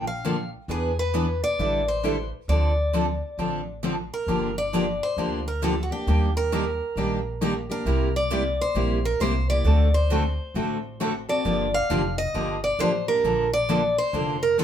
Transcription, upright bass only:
Already playing: A#1
0.68 E2
1.59 A1
2.48 D2
3.38 A1
4.27 G1
5.17 D2
6.07 D#2
6.96 A#1
7.85 C2
8.75 A#1
9.20 C2
9.64 D2
10.54 A1
11.44 G1
11.90 F1
12.34 G1
12.79 A1
13.24 A#1
14.13 F1

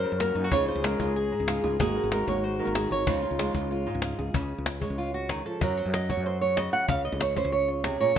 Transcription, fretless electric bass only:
0.12 F#2
0.35 F#2
0.51 C#2
0.75 C#2
1.00 C#2
1.40 C#2
1.64 C#2
1.79 G#1
2.04 G#1
2.27 G#1
2.67 G#1
2.91 G#1
3.07 C#2
3.31 C#2
3.54 C#2
3.95 C#2
4.19 C#2
4.34 C#2
4.58 C#2
4.90 C#2
5.61 F#2
5.86 F#2
6.17 F#2
6.88 C#2
7.12 C#2
7.44 C#2

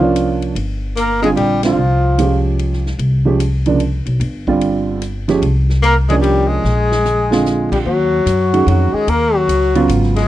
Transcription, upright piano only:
0.00 F3 A#3 C#4 D4
1.22 D3 G3 C4 F4
1.64 D3 G3 C4 F4
2.18 F3 G#3 C#4 G4
3.25 F3 G#3 C#4 G4
3.66 C#3 F3 A#3 D4
4.48 D3 G3 C4 F4
5.28 F3 G#3 C#4 G4
6.09 F3 A#3 C#4 D4
7.31 D3 G#3 C4 F4
8.53 D#3 G#3 C#4 F#4
9.75 C#3 F#3 B3 F4

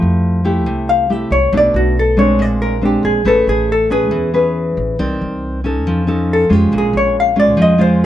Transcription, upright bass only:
0.02 F2
0.67 C2
1.31 C2
1.52 B1
1.74 B1
2.38 A#1
3.03 A#1
3.25 A1
3.47 A1
4.12 E2
4.77 A1
4.99 C2
5.21 C2
5.86 F2
6.50 F2
6.72 A#1
6.93 A#1
7.57 F2

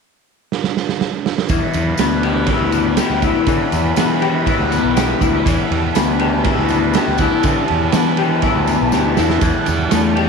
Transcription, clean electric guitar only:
1.50 E3
2.00 B3
2.24 G4
2.48 E4
2.73 B3
2.98 G4
3.23 E4
3.48 E3
3.97 B3
4.21 G4
4.46 E4
4.71 B3
4.95 G4
5.21 E4
5.45 E3
5.95 B3
6.20 G4
6.45 E4
6.70 B3
6.95 G4
7.20 E4
7.44 E3
7.94 B3
8.18 G4
8.43 E4
8.67 B3
8.93 G4
9.18 E4
9.42 E3
9.91 A3
10.16 G4

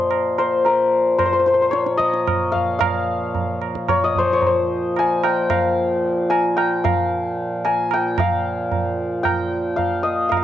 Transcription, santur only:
Already playing: C5 D#5
0.38 C5
0.66 A#4
1.18 C5
1.25 C5
1.33 C5
1.39 C5
1.47 C5
1.54 C5
1.62 C5
1.71 C#5
1.97 D#5
2.52 F5
2.79 F5
3.89 C#5
4.04 D#5
4.19 C5
4.33 C#5
4.47 C5
4.99 G#5
5.24 G5
5.50 F5
6.30 G#5
6.57 G5
6.84 F5
7.65 G#5
7.93 G5
8.19 F5
9.23 G5
9.76 F5
10.03 D#5
10.29 F5
10.37 F5

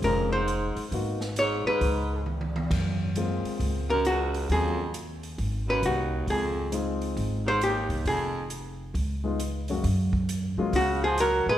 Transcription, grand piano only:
0.03 G#3 C4 C#4 F4
0.93 A#3 B3 D#4 F#4
3.16 G#3 A#3 C4 F4
4.50 F#3 A#3 C#4 F4
6.72 G#3 C4 D#4 F4
9.24 G#3 B3 D#4 F4
9.69 F#2 G#3 A#3 C#4 F#4
10.58 F#3 G#3 A#3 C#4 F4

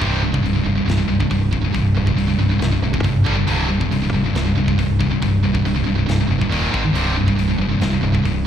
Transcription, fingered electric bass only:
0.02 C1
0.44 C1
0.65 F1
0.86 C1
1.08 C1
1.31 C1
1.75 C1
1.96 C1
2.16 C1
2.38 C1
2.59 C1
2.81 C1
3.04 F#1
3.26 G1
3.48 C1
3.91 C1
4.13 F1
4.35 C1
4.57 C1
4.79 C1
5.23 C1
5.43 C1
5.64 C1
5.87 C1
6.09 C1
6.30 F1
6.52 D#1
6.74 G#1
6.94 C1
7.37 C1
7.59 F1
7.82 C1
8.02 C1
8.26 C1

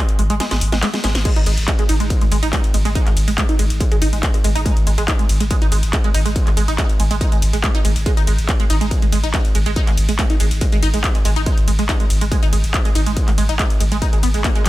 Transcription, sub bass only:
0.19 G#1
0.30 G#1
0.51 G#1
0.61 G#1
0.72 G#1
1.04 G#1
1.15 G#1
1.36 G#1
1.46 G#1
1.58 G#1
1.89 G#1
2.00 G#1
2.21 G#1
2.32 G#1
2.43 G#1
2.74 G#1
2.85 G#1
3.06 G#1
3.17 G#1
3.28 G#1
3.59 G#1
3.70 G#1
3.92 G#1
4.02 G#1
4.13 G#1
4.44 G#1
4.55 G#1
4.77 G#1
4.87 G#1
4.98 G#1
5.29 G#1
5.40 G#1
5.62 G#1
5.72 G#1
5.83 G#1
6.14 G#1
6.26 G#1
6.47 G#1
6.57 G#1
6.68 G#1
7.00 G#1
7.11 G#1
7.32 G#1
7.42 G#1
7.53 G#1
7.85 G#1
7.96 G#1
8.17 G#1
8.27 G#1
8.38 G#1
8.70 G#1
8.81 G#1
9.02 G#1
9.12 G#1
9.23 G#1
9.55 G#1
9.66 G#1
9.87 G#1
9.98 G#1
10.09 G#1
10.40 G#1
10.51 G#1
10.72 G#1
10.83 G#1
10.94 G#1
11.25 G#1
11.36 G#1
11.58 G#1
11.68 G#1
11.79 G#1
12.10 G#1
12.21 G#1
12.43 G#1
12.53 G#1
12.64 G#1
12.95 G#1
13.06 G#1
13.28 G#1
13.38 G#1
13.49 G#1
13.80 G#1
13.92 G#1
14.13 G#1
14.23 G#1
14.34 G#1
14.66 G#1

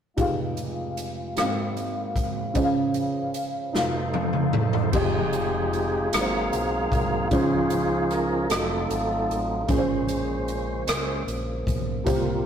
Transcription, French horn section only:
0.16 G#3 D#4 F4 F5
1.36 A#3 C4 F#4 G#4
2.55 C#4 C5
3.75 D#4 F#4 A4
4.94 G#3 D#4 F4 F5
6.14 F#3 A#3 C5
7.33 G#3 C#4
8.51 F#3 A3 D#4 F5
9.70 C#3 A#3 G#4 C5
12.06 C4 F4 G4

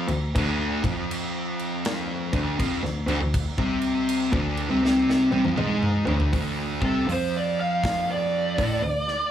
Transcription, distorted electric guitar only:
0.09 D2
0.36 D2 D3
0.84 F2 F3
2.33 D2 D3
2.59 F2 F3
2.83 D2
3.08 D2 D3
3.21 D2
3.58 C3 C4
4.32 D2 D3
4.69 C3 C4
4.84 C3 C4
5.32 C3 C4
5.45 F2 F3
5.57 G#2 G#3
6.06 D2 D3
6.33 D2 D3
6.82 C3 C4
7.07 F2 F3
8.59 A2 A3
8.82 D2

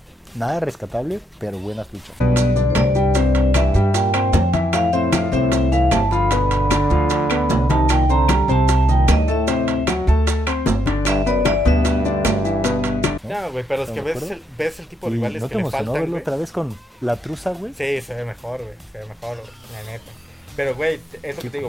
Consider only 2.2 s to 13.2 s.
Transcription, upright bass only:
Already playing: B1
2.75 C2
3.74 G2
4.33 F2
5.32 C2
5.91 G1
6.90 D2
7.49 C2
8.48 C2
9.08 D2
10.07 D2
10.67 G1
11.65 D2
12.25 G1

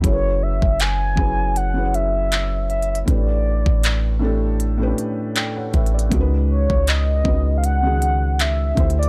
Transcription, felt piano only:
0.02 F#3 C#4 E4 G#4
0.06 A#4
0.13 B4
1.15 F#3 C#4 E4 G#4
1.20 B4
1.74 F#3 C#4 E4 G#4
1.79 B4
1.85 C#5
3.05 A2 A3 D4 G4
3.10 B4
4.19 A2 A3 D4 G4
4.24 A4
4.78 A2 A3 C#4 G4
4.83 B4
4.87 D4
5.36 D5 G5
5.56 C#5 F#5
5.74 B4 E5
5.94 A4 D5
6.09 C#3 G#3 D#4 F#4
6.14 A#4
6.20 B4
7.23 C#3 G#3 D#4 F#4
7.28 B4
7.82 C#3 D#3 G#3 F#4
7.86 G#4
8.75 D3 A3 E4 G4
8.80 C5

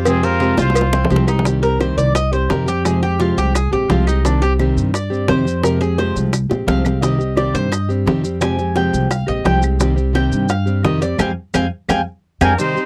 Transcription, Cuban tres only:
Already playing: F4
0.23 C4
0.58 F4
0.93 C4
1.28 D#4
1.63 A#4
1.81 C5
1.98 D5
2.15 D#5
2.33 C5
2.50 A#4
2.68 G4
2.85 G#4
3.03 G4
3.20 F4
3.38 G4
3.55 G#4
3.73 G4
3.90 F4
4.07 D#4
4.25 D4
4.42 G4
4.95 D5
5.29 C5
5.63 A#4
5.81 G#4
5.98 C5
6.68 F5
7.02 D#5
7.37 D5
7.55 C5
7.72 D#5
8.41 G#5
8.76 G5
9.11 F5
9.28 D#5
9.45 G5
10.15 G5
10.50 F5
10.84 D#5
11.02 D5
11.19 F5 G5 G#5
11.54 F5 G5 G#5
11.89 F5 G5 G#5
12.41 F5 G5 G#5
12.58 C4

